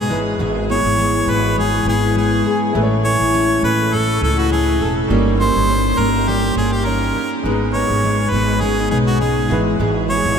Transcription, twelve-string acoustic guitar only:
0.00 0.98 G#3 medium
0.00 1.28 B3 medium
0.00 0.17 D#4 medium
0.11 0.38 G#2 medium
0.39 1.56 G#2 medium
0.69 1.86 E4 medium
0.98 2.15 G#3 medium
1.28 2.81 B3 medium
1.57 2.74 G#2 medium
1.87 3.04 E4 medium
2.16 2.81 G#3 medium
2.46 2.82 G#4 medium
2.75 3.92 A2 medium
3.04 4.21 E4 medium
3.34 4.50 A3 medium
3.64 5.44 C#4 medium
3.93 5.17 A2 medium
4.22 5.17 E4 medium
4.52 5.10 A3 medium
4.81 5.17 A4 medium
5.11 6.27 G3 medium
5.41 6.57 D#4 medium
5.70 5.98 C#4 medium
5.99 6.85 C#4 medium
6.28 7.52 G3 medium
6.57 7.74 D#4 medium
6.86 7.52 C#4 medium
7.15 7.51 A#4 medium
7.45 8.61 G#2 medium
7.75 8.90 D#4 medium
8.04 9.21 G#3 medium
8.33 10.38 B3 medium
8.62 9.49 G#2 medium
8.91 9.57 D#4 medium
9.21 10.37 G#3 medium
9.50 9.78 G#2 medium
9.80 10.38 G#2 medium
10.09 10.38 E4 medium

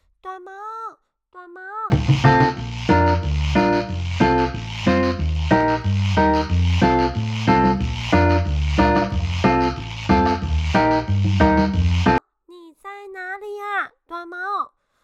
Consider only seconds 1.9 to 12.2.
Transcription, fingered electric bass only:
1.92 2.18 A1 loud
2.25 2.38 A1 loud
2.57 2.83 A#1 loud
2.90 3.16 F2 medium
3.23 3.56 D2 medium
3.56 3.82 A#1 loud
3.89 4.15 F1 loud
4.21 4.47 C2 medium
4.54 4.86 A1 medium
4.86 5.12 F1 medium
5.19 5.45 D#2 loud
5.51 5.78 A#1 medium
5.84 6.17 G2 medium
6.17 6.43 D#2 loud
6.49 6.76 F2 loud
6.82 7.08 C2 medium
7.15 7.49 A2 medium
7.47 7.74 C2 loud
7.80 8.07 A#1 loud
8.13 8.39 F2 medium
8.46 8.79 D2 medium
8.79 9.05 A#1 medium
9.12 9.38 F1 loud
9.44 9.70 C2 medium
9.77 10.10 A1 medium
10.10 10.36 F1 loud
10.42 10.68 D#2 loud
10.75 11.01 A#1 medium
11.08 11.41 G2 medium
11.41 11.67 D#2 loud
11.73 11.99 F2 loud
12.06 12.18 C2 medium

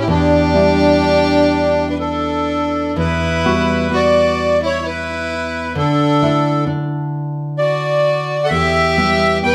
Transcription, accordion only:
0.01 0.08 E4 medium
0.10 1.95 D4 medium
1.90 1.98 B4 soft
1.99 2.94 A4 medium
2.99 3.95 B4 medium
3.95 4.59 D5 medium
4.65 4.87 C#5 medium
4.86 5.73 B4 medium
5.78 6.65 A4 medium
7.58 8.46 D5 medium
8.44 8.50 F#5 medium
8.49 9.38 E5 loud
9.43 9.55 G5 medium

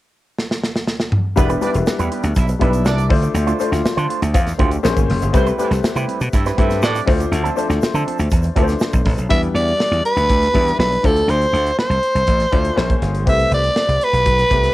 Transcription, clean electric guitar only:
1.37 muted clean electric guitar stroke soft
1.49 1.60 B3 medium
1.49 1.61 D4 medium
1.49 1.61 G4 medium
1.49 1.61 B4 medium
1.61 1.78 B3 medium
1.61 1.74 D4 medium
1.61 1.74 G4 medium
1.61 1.73 B4 medium
1.74 muted clean electric guitar stroke soft
1.87 muted clean electric guitar stroke soft
1.99 2.10 B3 medium
1.99 2.11 D4 medium
1.99 2.11 G4 medium
1.99 2.11 B4 medium
2.11 2.28 B3 soft
2.11 2.24 D4 medium
2.11 2.23 G4 medium
2.11 2.23 B4 medium
2.24 muted clean electric guitar stroke soft
2.36 muted clean electric guitar stroke soft
2.49 muted clean electric guitar stroke soft
2.61 2.81 B3 medium
2.61 2.74 D4 medium
2.61 2.73 G4 medium
2.61 2.72 B4 medium
2.74 muted clean electric guitar stroke soft
2.86 muted clean electric guitar stroke soft
2.98 muted clean electric guitar stroke soft
3.23 muted clean electric guitar stroke soft
3.35 muted clean electric guitar stroke soft
3.47 3.57 A3 medium
3.47 3.58 D4 medium
3.47 3.59 F4 medium
3.47 3.59 C5 medium
3.59 3.76 A3 soft
3.59 3.71 D4 medium
3.59 3.71 F4 medium
3.59 3.71 C5 medium
3.72 muted clean electric guitar stroke soft
3.84 muted clean electric guitar stroke soft
3.97 4.08 A3 medium
3.97 4.08 D4 medium
3.97 4.08 F4 medium
3.97 4.09 C5 medium
4.09 4.26 A3 medium
4.09 4.22 D4 medium
4.09 4.21 F4 medium
4.09 4.21 C5 medium
4.22 muted clean electric guitar stroke soft
4.34 muted clean electric guitar stroke soft
4.47 muted clean electric guitar stroke soft
4.59 4.79 A3 medium
4.59 4.72 D4 medium
4.59 4.71 F4 medium
4.59 4.71 C5 medium
4.72 muted clean electric guitar stroke soft
4.84 muted clean electric guitar stroke soft
4.96 muted clean electric guitar stroke soft
5.22 muted clean electric guitar stroke soft
5.34 muted clean electric guitar stroke soft
5.46 5.58 G3 medium
5.46 5.58 C4 medium
5.46 5.58 E4 medium
5.46 5.59 B4 medium
5.59 5.75 G3 medium
5.59 5.72 C4 medium
5.59 5.72 E4 medium
5.59 5.71 B4 medium
5.73 muted clean electric guitar stroke soft
5.84 muted clean electric guitar stroke soft
5.96 6.06 G3 medium
5.96 6.07 C4 medium
5.96 6.07 E4 medium
5.96 6.08 B4 medium
6.08 6.24 G3 medium
6.08 6.21 C4 medium
6.08 6.20 E4 medium
6.08 6.20 B4 medium
6.21 muted clean electric guitar stroke soft
6.33 muted clean electric guitar stroke soft
6.46 6.56 G3 medium
6.46 6.57 C4 medium
6.46 6.57 E4 medium
6.46 6.58 B4 medium
6.58 6.74 G3 medium
6.58 6.70 C4 medium
6.58 6.70 E4 medium
6.58 6.69 B4 medium
6.70 muted clean electric guitar stroke soft
6.82 muted clean electric guitar stroke soft
6.95 muted clean electric guitar stroke soft
7.20 muted clean electric guitar stroke soft
7.32 muted clean electric guitar stroke soft
7.44 7.55 F3 medium
7.44 7.56 C4 medium
7.44 7.57 D4 medium
7.44 7.57 A4 medium
7.56 7.73 F3 medium
7.56 7.69 C4 medium
7.56 7.68 D4 medium
7.56 7.68 A4 medium
7.70 muted clean electric guitar stroke soft
7.82 muted clean electric guitar stroke soft
7.95 8.05 F3 medium
7.95 8.06 C4 medium
7.95 8.06 D4 medium
7.95 8.06 A4 medium
8.06 8.22 F3 medium
8.06 8.19 C4 medium
8.06 8.19 D4 medium
8.06 8.18 A4 medium
8.20 muted clean electric guitar stroke soft
8.32 muted clean electric guitar stroke soft
8.44 muted clean electric guitar stroke soft
8.56 8.76 F3 medium
8.56 8.68 C4 medium
8.56 8.68 D4 medium
8.56 8.67 A4 medium
8.69 muted clean electric guitar stroke soft
8.80 muted clean electric guitar stroke soft
8.93 muted clean electric guitar stroke soft
9.18 muted clean electric guitar stroke soft

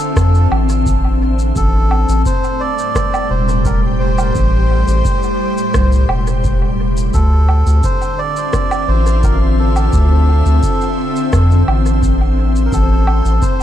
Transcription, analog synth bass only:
0.16 0.47 F2 loud
0.51 1.53 A1 medium
1.56 2.05 A1 loud
2.09 2.24 A1 loud
3.30 4.31 E1 loud
4.35 4.84 A1 loud
4.88 5.03 A1 medium
5.74 6.05 C2 loud
6.09 7.10 E1 medium
7.14 7.63 D2 loud
7.66 7.81 D2 medium
8.88 9.90 A1 loud
9.93 10.42 D2 loud
10.46 10.61 D2 medium
11.33 11.63 F2 loud
11.68 12.69 A1 medium
12.72 13.22 A1 loud
13.25 13.40 A1 medium

